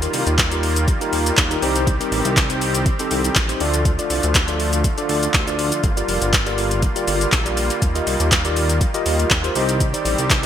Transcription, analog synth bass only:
0.13 C2
0.27 D#2
1.13 D#2
1.38 D#2
1.62 C2
2.12 A1
2.25 C2
3.11 C2
3.36 A1
3.61 D2
4.10 C2
4.24 D2
5.09 D2
5.34 D2
5.84 G1
6.08 F1
6.22 G1
7.07 G1
7.33 A#1
7.82 D#2
8.07 C2
8.20 D#2
9.06 D#2
9.31 D#2
9.56 C2
10.05 A1
10.18 C2

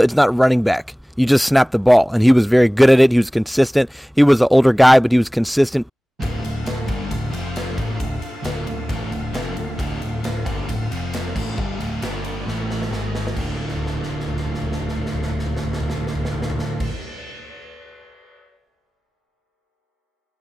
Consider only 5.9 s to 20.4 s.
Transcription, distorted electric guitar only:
6.20 D2 A2 D3
6.43 D2 A2
6.66 D2 A2
6.87 G2 D3 G3
7.09 D2 A2
7.31 F2 C3 F3
7.76 A2 E3 A3
7.98 D2 A2
8.43 D2 A2 D3
8.67 D2 A2
8.89 A2 E3 A3
9.11 D2 A2
9.33 F2 C3 F3
9.56 D2 A2
9.78 D2 A2 D3
10.00 D2 A2
10.23 D2 A2
10.45 G2 D3 G3
10.68 D2 A2
10.91 F2 C3 F3
11.34 A2 E3 A3
11.57 G2 D3 G3
11.79 D2 A2 D3
12.02 G2 D3 G3
12.45 A2 E3 A3
12.90 G#2 D#3 G#3
13.34 D2 A2
13.38 D3

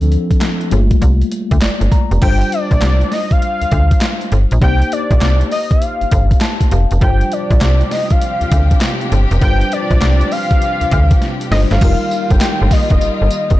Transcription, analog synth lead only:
2.23 G5
2.53 D5
3.13 D#5
3.32 F5
4.63 G5
4.93 D5
5.52 D#5
5.71 F5
7.03 G5
7.33 D5
7.92 D#5
8.11 F5
9.43 G5
9.73 D5
10.32 F5
11.51 D#5
11.71 F5
12.31 G5
12.72 D#5
12.91 D#5

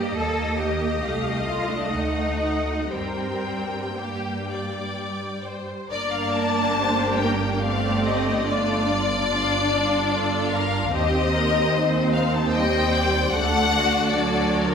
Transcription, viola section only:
Already playing: A#3
0.17 A#3
1.04 A3
2.93 G3
5.92 A#3 D4
7.62 A3 C4
8.46 A3 D4
8.86 D4
9.29 F4
9.71 F4
10.93 C4 G4
11.72 C4 D#4
12.53 G3 C4
13.34 A3 D4
14.14 F#3

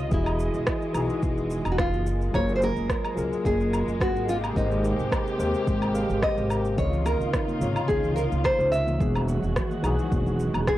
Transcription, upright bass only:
0.12 E1
0.54 E1
0.95 B1
1.23 E1
1.65 E1
1.93 F#1
2.34 F#1
2.76 F#1
3.17 C#2
3.45 F#1
3.88 F#1
4.15 G#1
4.56 G#1
4.99 G#1
5.39 D#2
5.67 G#1
6.10 G#1
6.38 G#1
6.78 C#2
7.21 C#2
7.61 G#1
7.89 C#2
8.32 C#2
8.59 C#2
9.00 E1
9.42 E1
9.83 B1
10.12 E1
10.54 E1

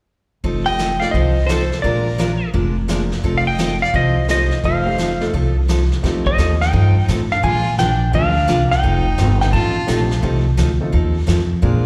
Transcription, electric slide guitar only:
0.66 G5
1.00 F5
1.11 D#5
1.47 C5
1.82 D5
3.37 F5
3.47 G5
3.82 F5
3.96 D#5
4.31 D#5
4.65 F5
6.27 D#5
6.61 G5
7.32 F5
7.44 G#5
7.79 G5
8.15 F5
8.71 G5
9.41 G5
9.53 A5

